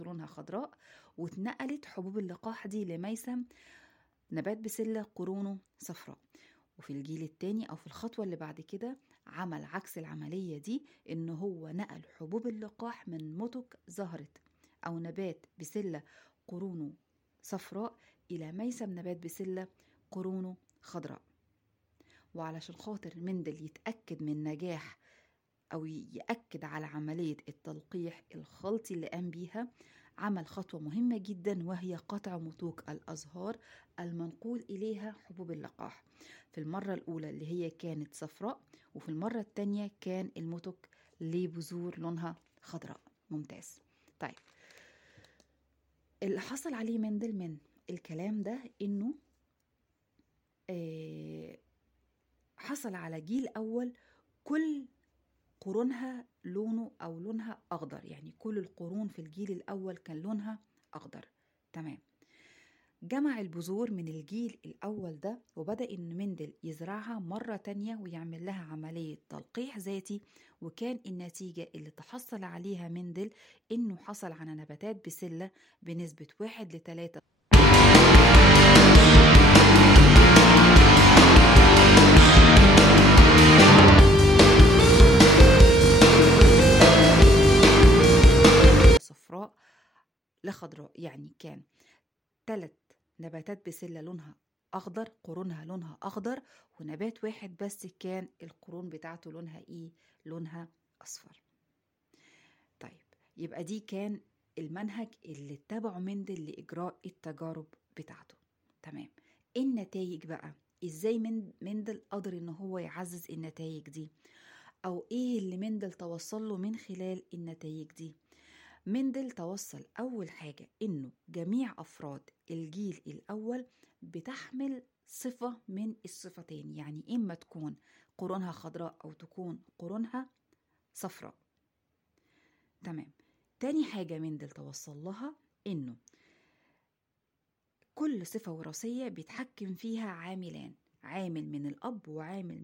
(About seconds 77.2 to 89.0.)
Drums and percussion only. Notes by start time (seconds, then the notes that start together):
77.54 kick, ride
77.74 ride
77.94 snare, ride
78.15 kick, ride
78.34 kick, ride
78.55 ride
78.75 snare, ride
78.95 kick, crash
79.15 kick
79.35 kick, ride
79.55 snare, ride
79.75 ride
79.96 kick, ride
80.16 kick, ride
80.36 snare, ride
80.57 ride
80.76 kick, ride
80.97 ride
81.17 snare, ride
81.36 kick, ride
81.56 kick, ride
81.77 ride
81.97 snare, ride
82.17 kick, crash
82.37 kick
82.57 kick, ride
82.77 snare, ride
82.98 ride
83.17 kick, ride
83.38 ride
83.58 snare
83.68 high tom
83.79 mid tom
83.88 floor tom
83.99 kick, open hi-hat
84.18 open hi-hat
84.39 snare, open hi-hat
84.59 kick, open hi-hat
84.80 open hi-hat
85.00 kick, open hi-hat
85.20 snare, open hi-hat
85.40 kick, snare, open hi-hat
85.60 kick, open hi-hat
85.81 open hi-hat
86.01 snare, open hi-hat
86.22 open hi-hat
86.41 kick, open hi-hat
86.62 open hi-hat
86.81 snare, open hi-hat
87.02 snare, open hi-hat
87.22 kick, open hi-hat
87.43 open hi-hat
87.63 snare, open hi-hat
87.83 kick, open hi-hat
88.04 open hi-hat
88.23 kick, open hi-hat
88.44 snare, open hi-hat
88.64 kick, open hi-hat
88.84 kick, open hi-hat